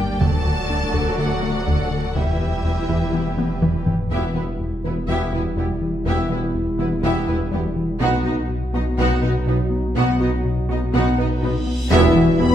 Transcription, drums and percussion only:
0.21 taiko
0.94 taiko
1.68 taiko
2.16 taiko
2.89 taiko
3.38 taiko high
3.62 taiko mid
3.87 taiko low
11.91 taiko

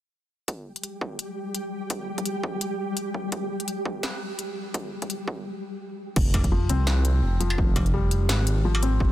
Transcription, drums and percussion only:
0.48 kick, closed hi-hat
0.76 closed hi-hat
0.83 closed hi-hat
1.01 kick
1.19 closed hi-hat
1.55 closed hi-hat
1.90 kick, closed hi-hat
2.18 kick, closed hi-hat
2.26 closed hi-hat
2.44 kick
2.61 closed hi-hat
2.97 closed hi-hat
3.14 kick
3.32 kick, closed hi-hat
3.60 closed hi-hat
3.68 closed hi-hat
3.85 kick
4.03 snare, closed hi-hat
4.39 closed hi-hat
4.74 kick, closed hi-hat
5.02 kick, closed hi-hat
5.10 closed hi-hat
5.28 kick
6.16 kick, crash
6.34 kick, closed hi-hat, struck metal
6.44 kick, closed hi-hat
6.69 closed hi-hat
6.87 snare
7.05 closed hi-hat
7.41 closed hi-hat
7.50 struck metal
7.58 kick
7.76 kick, closed hi-hat, struck metal
7.86 closed hi-hat
8.11 closed hi-hat
8.29 snare
8.47 closed hi-hat
8.75 struck metal
8.83 closed hi-hat
9.00 kick

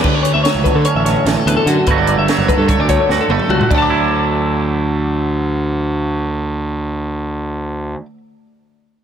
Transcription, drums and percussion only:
0.04 kick, crash
0.25 closed hi-hat
0.45 snare, closed hi-hat
0.65 kick, closed hi-hat
0.85 closed hi-hat
1.06 snare, closed hi-hat
1.26 snare, closed hi-hat
1.48 closed hi-hat
1.67 closed hi-hat
1.87 kick, closed hi-hat
2.07 closed hi-hat
2.28 snare, closed hi-hat
2.48 kick, closed hi-hat
2.69 kick, closed hi-hat
2.89 kick, closed hi-hat
3.10 snare
3.30 high tom
3.39 mid tom
3.50 mid tom
3.61 floor tom
3.71 kick, crash

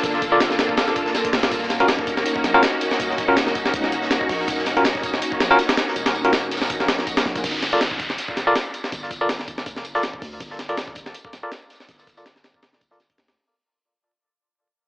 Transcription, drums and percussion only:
0.04 kick, closed hi-hat, tambourine
0.13 snare
0.22 kick, closed hi-hat, tambourine
0.40 snare, closed hi-hat, tambourine
0.51 snare
0.59 snare, closed hi-hat, tambourine
0.69 kick
0.77 snare, closed hi-hat, tambourine
0.88 snare
0.95 kick, closed hi-hat, tambourine
1.06 snare
1.15 snare, closed hi-hat, tambourine
1.25 kick, closed hi-hat
1.33 snare, closed hi-hat, open hi-hat
1.43 snare, closed hi-hat
1.51 kick, closed hi-hat, tambourine
1.62 snare
1.70 snare, closed hi-hat, tambourine
1.80 closed hi-hat
1.88 snare, closed hi-hat, tambourine
1.99 kick, snare
2.07 kick, closed hi-hat, tambourine
2.17 snare
2.26 closed hi-hat, tambourine
2.36 kick
2.44 snare, closed hi-hat, tambourine
2.63 snare, closed hi-hat, tambourine
2.81 closed hi-hat, tambourine
2.91 snare
3.00 kick, closed hi-hat, tambourine
3.10 snare
3.18 kick, closed hi-hat, tambourine
3.36 snare, closed hi-hat, tambourine
3.47 snare
3.55 kick, closed hi-hat, tambourine
3.65 snare
3.74 kick, closed hi-hat, tambourine
3.84 snare
3.92 closed hi-hat, tambourine
4.02 snare
4.11 snare, closed hi-hat, tambourine
4.21 kick
4.29 kick, closed hi-hat, open hi-hat
4.48 kick, closed hi-hat, tambourine
4.58 snare
4.66 snare, closed hi-hat, tambourine
4.77 closed hi-hat
4.84 snare, closed hi-hat, tambourine
4.95 kick, snare
5.03 kick, closed hi-hat, tambourine
5.14 snare
5.22 closed hi-hat, tambourine
5.32 kick
5.40 snare, closed hi-hat, tambourine
5.59 snare, closed hi-hat, tambourine
5.69 snare, closed hi-hat
5.77 snare, closed hi-hat, tambourine
5.88 snare
5.96 closed hi-hat, tambourine
6.06 snare, closed hi-hat
6.15 tambourine
6.25 closed hi-hat
6.32 snare, closed hi-hat, tambourine
6.51 snare, closed hi-hat, tambourine
6.56 snare, tambourine
6.61 snare, tambourine
6.66 snare, tambourine
6.70 kick, closed hi-hat, tambourine
6.80 snare
6.88 snare, closed hi-hat, tambourine
6.99 snare
7.07 kick, closed hi-hat, tambourine
7.17 snare, closed hi-hat, tambourine
7.25 snare
7.36 kick, closed hi-hat, tambourine
7.44 kick, closed hi-hat, tambourine
7.55 snare
7.62 snare, closed hi-hat, tambourine
7.72 closed hi-hat
7.81 snare, closed hi-hat, tambourine
7.91 kick, snare
8.00 kick, closed hi-hat, tambourine
8.10 snare
8.18 closed hi-hat, tambourine
8.28 kick
8.37 snare, closed hi-hat, tambourine
8.55 snare, closed hi-hat, tambourine
8.74 closed hi-hat, tambourine
8.84 snare
8.92 kick, closed hi-hat, tambourine
9.03 snare
9.11 kick, closed hi-hat, tambourine
9.29 snare, closed hi-hat, tambourine
9.39 snare
9.48 kick, closed hi-hat, tambourine
9.58 snare
9.66 kick, closed hi-hat, tambourine
9.76 snare
9.85 closed hi-hat, tambourine
9.95 snare
10.03 snare, closed hi-hat, tambourine
10.14 kick
10.22 kick, closed hi-hat, open hi-hat
10.40 kick, closed hi-hat, tambourine
10.51 snare
10.59 snare, closed hi-hat, tambourine
10.69 closed hi-hat
10.77 snare, closed hi-hat, tambourine
10.88 kick, snare
10.95 kick, closed hi-hat, tambourine
11.06 snare
11.14 closed hi-hat, tambourine
11.25 kick
11.33 snare, closed hi-hat, tambourine
11.52 snare, closed hi-hat, tambourine
11.70 snare, closed hi-hat, tambourine
11.75 snare, tambourine
11.80 snare, tambourine
11.89 kick, snare, closed hi-hat, tambourine
11.98 snare, tambourine
12.07 kick, snare, closed hi-hat, tambourine
12.17 snare, tambourine
12.26 snare, closed hi-hat, tambourine
12.36 snare
12.44 snare, closed hi-hat, tambourine
12.54 kick
12.62 snare, closed hi-hat, tambourine
12.73 snare
12.81 kick, closed hi-hat, tambourine
12.91 snare
13.00 snare, closed hi-hat, tambourine
13.10 kick, closed hi-hat
13.18 snare, closed hi-hat, open hi-hat
13.28 snare, closed hi-hat

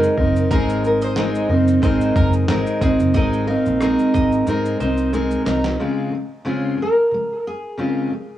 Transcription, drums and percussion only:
0.03 shaker
0.18 kick
0.36 shaker
0.51 kick, shaker
0.70 shaker
0.84 shaker
1.02 shaker
1.16 snare, shaker
1.35 shaker
1.68 shaker
1.83 kick, shaker
2.01 shaker
2.16 kick, shaker
2.33 shaker
2.48 snare, shaker
2.67 shaker
2.82 kick, snare, shaker
3.00 shaker
3.14 kick, shaker
3.33 shaker
3.66 shaker
3.81 cross-stick, shaker
3.99 shaker
4.14 kick, shaker
4.32 shaker
4.47 shaker
4.65 shaker
4.80 shaker
4.97 shaker
5.13 shaker
5.31 shaker
5.46 snare, shaker
5.64 snare, shaker

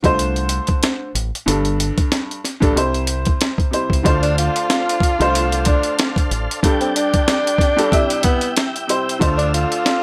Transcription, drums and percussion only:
0.04 kick, closed hi-hat
0.19 closed hi-hat
0.36 closed hi-hat
0.49 closed hi-hat
0.67 kick, closed hi-hat
0.83 snare, closed hi-hat
1.15 closed hi-hat
1.35 closed hi-hat
1.48 closed hi-hat
1.65 closed hi-hat
1.80 closed hi-hat
1.98 kick, closed hi-hat
2.12 snare, closed hi-hat
2.31 closed hi-hat
2.44 snare, closed hi-hat
2.62 kick, closed hi-hat
2.77 closed hi-hat
2.94 closed hi-hat
3.07 closed hi-hat
3.25 kick, closed hi-hat
3.41 snare, closed hi-hat
3.58 kick, closed hi-hat
3.73 closed hi-hat
3.90 kick, closed hi-hat
4.05 kick, closed hi-hat
4.23 closed hi-hat
4.38 closed hi-hat
4.56 closed hi-hat
4.70 snare, closed hi-hat
4.89 closed hi-hat
5.00 kick, closed hi-hat
5.21 closed hi-hat
5.35 closed hi-hat
5.52 closed hi-hat
5.65 kick, closed hi-hat
5.83 closed hi-hat
5.99 snare, closed hi-hat
6.16 kick, closed hi-hat
6.31 closed hi-hat
6.51 closed hi-hat
6.63 kick, closed hi-hat
6.81 closed hi-hat
6.96 closed hi-hat
7.14 kick, closed hi-hat
7.28 snare, closed hi-hat
7.47 closed hi-hat
7.58 kick, snare, closed hi-hat
7.79 closed hi-hat
7.92 kick, closed hi-hat
8.10 closed hi-hat
8.23 kick, closed hi-hat
8.41 closed hi-hat
8.57 snare, closed hi-hat
8.76 closed hi-hat
8.89 closed hi-hat
9.09 closed hi-hat
9.21 kick, closed hi-hat
9.39 closed hi-hat
9.54 closed hi-hat
9.72 closed hi-hat
9.86 snare, closed hi-hat

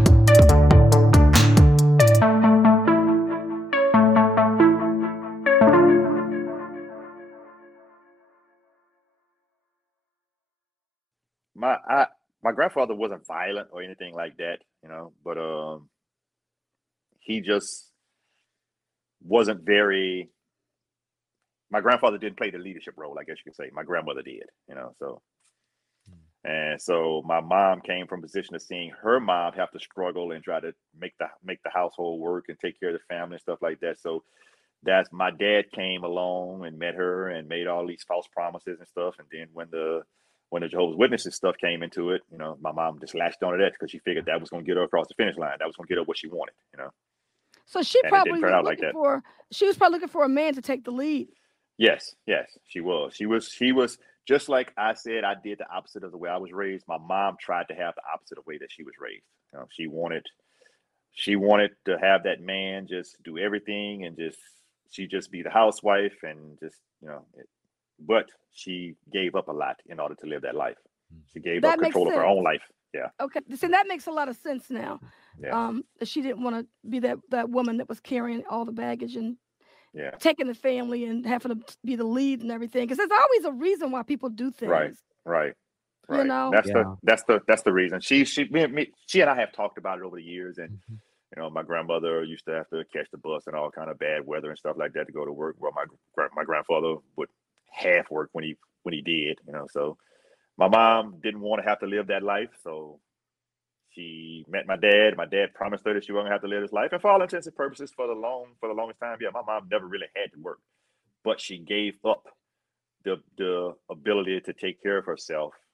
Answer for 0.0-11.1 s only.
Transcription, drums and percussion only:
0.06 kick, closed hi-hat
0.28 closed hi-hat
0.35 closed hi-hat
0.39 kick, closed hi-hat
0.49 closed hi-hat
0.71 kick
0.92 closed hi-hat
1.14 kick, closed hi-hat
1.35 snare, clap, closed hi-hat
1.57 kick, closed hi-hat
1.79 closed hi-hat
2.00 closed hi-hat
2.08 closed hi-hat
2.15 closed hi-hat

